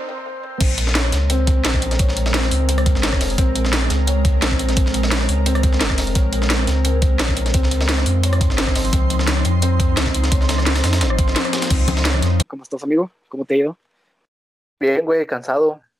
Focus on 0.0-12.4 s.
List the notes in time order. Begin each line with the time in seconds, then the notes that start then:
Already playing: C4
0.09 C4
0.26 C4
0.43 C4
0.61 A#1 G#3 C4 A#4, kick, closed hi-hat, crash
0.78 closed hi-hat
0.87 snare
0.95 C#5, snare, closed hi-hat
1.04 cross-stick
1.12 C#2, snare, closed hi-hat
1.30 C4, closed hi-hat
1.47 kick, closed hi-hat
1.65 A#1, snare, closed hi-hat
1.74 kick, snare
1.82 closed hi-hat
1.91 snare, closed hi-hat
1.99 A#1 C#5, kick, closed hi-hat
2.08 snare
2.17 closed hi-hat
2.26 snare
2.34 C4, snare, closed hi-hat
2.43 cross-stick, snare
2.51 C#2, closed hi-hat, open hi-hat
2.69 C4, closed hi-hat
2.78 cross-stick, closed hi-hat
2.86 kick, closed hi-hat
2.95 G#1, snare
3.03 C#5, snare, closed hi-hat
3.13 kick, cross-stick, snare
3.21 F1, snare, closed hi-hat, open hi-hat
3.30 closed hi-hat
3.38 A#1 C4, kick, closed hi-hat
3.55 closed hi-hat
3.65 snare
3.73 C4, snare, closed hi-hat
3.82 cross-stick
3.90 C#2, snare, closed hi-hat
4.07 C#5, closed hi-hat
4.25 kick, closed hi-hat
4.42 A#1 C4, snare, closed hi-hat
4.51 kick, snare
4.59 closed hi-hat
4.69 snare, closed hi-hat
4.77 A#1 C4, kick, closed hi-hat
4.86 snare
4.94 closed hi-hat
5.03 snare
5.12 C#5, snare, closed hi-hat
5.21 cross-stick, snare
5.29 C#2, closed hi-hat, open hi-hat
5.46 C4, closed hi-hat
5.55 cross-stick, closed hi-hat
5.63 kick, closed hi-hat
5.73 snare
5.81 F1 A#4, snare, closed hi-hat
5.90 kick, cross-stick, snare
5.98 snare, closed hi-hat, open hi-hat
6.07 closed hi-hat
6.15 A#1 C#5, kick, closed hi-hat
6.33 closed hi-hat
6.42 snare
6.50 C4, snare, closed hi-hat
6.59 cross-stick
6.67 C#2, snare, closed hi-hat
6.85 C4, closed hi-hat
7.02 kick, closed hi-hat
7.19 A#1 C#5, snare, closed hi-hat
7.29 kick, snare
7.37 closed hi-hat
7.46 snare, closed hi-hat
7.54 C#2 F3 C4 D#4 C6, kick, closed hi-hat
7.63 snare
7.71 closed hi-hat
7.81 snare
7.89 C4, snare, closed hi-hat
7.98 cross-stick, snare
8.06 F2, closed hi-hat, open hi-hat
8.23 C#5, closed hi-hat
8.33 cross-stick, closed hi-hat
8.41 kick, closed hi-hat
8.50 G#1, snare
8.58 C4, snare, closed hi-hat
8.67 kick, cross-stick, snare
8.75 G#1, snare, closed hi-hat, open hi-hat
8.85 closed hi-hat
8.93 C#2 C4, kick, closed hi-hat
9.10 closed hi-hat
9.19 snare
9.27 C#5, snare, closed hi-hat
9.37 cross-stick
9.45 F2, closed hi-hat
9.62 C4, closed hi-hat
9.80 kick, closed hi-hat
9.97 C#2 C4, snare, closed hi-hat
10.06 kick, snare
10.14 closed hi-hat
10.23 snare, closed hi-hat
10.32 C#2 C#5, kick, closed hi-hat
10.41 snare
10.49 snare, closed hi-hat
10.58 cross-stick, snare
10.66 C4, snare, closed hi-hat
10.75 cross-stick, snare, closed hi-hat
10.84 F2, snare, closed hi-hat, open hi-hat
10.93 snare, closed hi-hat
11.01 G#1 C4, snare, closed hi-hat
11.10 cross-stick
11.18 kick, closed hi-hat
11.28 snare
11.36 C4, snare, closed hi-hat
11.45 cross-stick, closed hi-hat
11.53 snare, closed hi-hat
11.62 snare, closed hi-hat
11.70 C#2 C4, kick, closed hi-hat, crash
11.88 closed hi-hat, high conga
11.97 snare
12.05 C#5, snare, closed hi-hat
12.14 cross-stick, high conga
12.22 F2, snare, closed hi-hat
12.40 closed hi-hat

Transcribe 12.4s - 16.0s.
¿Cómo estás, amigo? ¿Cómo te ha ido? Bien, güey, cansado.